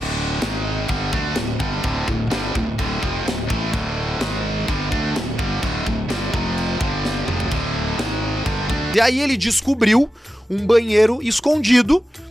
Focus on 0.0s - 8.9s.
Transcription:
Already playing: fingered electric bass D1, distorted electric guitar D2 A2 D3
0.40 fingered electric bass G#1, distorted electric guitar G#2 D#3 G#3, snare, crash
0.88 fingered electric bass G1, distorted electric guitar G2 D3 G3, kick, crash
1.12 fingered electric bass D2, distorted electric guitar D3 A3 D4, kick
1.35 fingered electric bass D1, distorted electric guitar D2 A2, snare, crash
1.60 fingered electric bass G1, distorted electric guitar G2 D3 G3, kick
1.83 fingered electric bass D1, distorted electric guitar D2 A2 D3, kick, crash
2.07 fingered electric bass D1, distorted electric guitar D2 A2, kick
2.30 fingered electric bass G1, distorted electric guitar G2 D3 G3, snare, crash
2.54 fingered electric bass D1, distorted electric guitar D2 A2, kick
2.78 fingered electric bass D1, distorted electric guitar D2 A2 D3, kick, crash
3.02 fingered electric bass F1, distorted electric guitar F2 C3 F3, kick
3.26 fingered electric bass D1, distorted electric guitar D2 A2, snare, crash
3.48 fingered electric bass A1, distorted electric guitar A2 E3 A3, kick
3.72 fingered electric bass D1, distorted electric guitar D2 A2 D3, kick, crash
4.19 fingered electric bass G#1, distorted electric guitar G#2 D#3 G#3, snare, crash
4.68 fingered electric bass G1, distorted electric guitar G2 D3 G3, kick, crash
4.90 fingered electric bass D2, distorted electric guitar D3 A3 D4, kick
5.15 fingered electric bass D1, distorted electric guitar D2 A2, snare, crash
5.38 fingered electric bass G1, distorted electric guitar G2 D3 G3, kick
5.61 fingered electric bass D1, distorted electric guitar D2 A2 D3, kick, crash
5.86 fingered electric bass D1, distorted electric guitar D2 A2, kick
6.09 fingered electric bass G1, distorted electric guitar G2 D3 G3, snare, crash
6.33 fingered electric bass F1, distorted electric guitar F2 C3 F3, kick
6.58 crash
6.79 fingered electric bass G1, distorted electric guitar G2 D3 G3, kick
7.05 snare
7.26 fingered electric bass F1, distorted electric guitar F2 C3 F3, mid tom
7.40 floor tom
7.49 fingered electric bass D1, distorted electric guitar D2 A2 D3, kick, crash
7.97 fingered electric bass G#1, distorted electric guitar G#2 D#3 G#3, snare, crash
8.44 fingered electric bass G1, distorted electric guitar G2 D3 G3, kick, crash
8.68 fingered electric bass D2, distorted electric guitar D3 A3 D4, kick

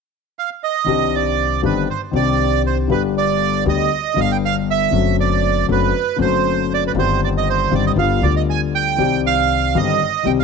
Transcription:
0.39 bandoneon F5
0.64 bandoneon D#5
0.84 grand piano C2 C3 D#3 C4 D4, upright bass C2
0.89 grand piano G4
1.15 bandoneon D5
1.62 grand piano G1 G2 D#3 C4 D4 G4, upright bass G1, bandoneon B4
1.90 bandoneon C5
2.11 upright bass C2, grand piano C2 C3 D#3 C4 D4 G4
2.15 bandoneon D5
2.66 bandoneon C5
2.88 upright bass G1, grand piano G1 G2 D3 G3 B3 G4, bandoneon B4
3.18 bandoneon D5
3.65 grand piano D2 D3 G3 B3 G4, upright bass D2, bandoneon D#5
4.14 grand piano G1 G2 D3 G3 B3, upright bass G1
4.18 grand piano G4, bandoneon F5
4.32 bandoneon G5
4.45 bandoneon F5
4.71 bandoneon E5
4.91 upright bass F#1, grand piano F#2 D3 F#3 A3 C4 F#4
5.20 bandoneon D5
5.68 upright bass F#1, grand piano F#2 D3 F#3 A3 C4 F#4, bandoneon B4
6.16 upright bass F#1, grand piano F#2 D3 F#3 A3 C4
6.21 grand piano F#4, bandoneon C5
6.74 bandoneon D5
6.87 bandoneon B4
6.93 upright bass G1, grand piano G1 G2 D#3 G3 C4
6.98 grand piano G4, bandoneon C5
7.24 bandoneon D5
7.37 bandoneon D#5
7.50 bandoneon C5
7.71 upright bass G1, grand piano G1 G2 D#3 G3 C4 G4, bandoneon D5
7.87 bandoneon D#5
7.96 upright bass G1, grand piano G1 G2 D3 G3 B3 F4, bandoneon F5
8.21 upright bass D2, grand piano D2 D3 G3 B3 F4, bandoneon D5
8.36 bandoneon D#5
8.50 bandoneon G#5
8.75 bandoneon G5
8.96 grand piano C2 C3 D#3 G3 C4, upright bass C2
9.01 grand piano G4
9.26 bandoneon F5
9.75 grand piano G1 G2 D#3 G3 C4 G4, upright bass G1, bandoneon D#5
10.23 grand piano C2 C3 D#3 G3 C4 G4, upright bass C2, bandoneon G5
10.39 bandoneon F5

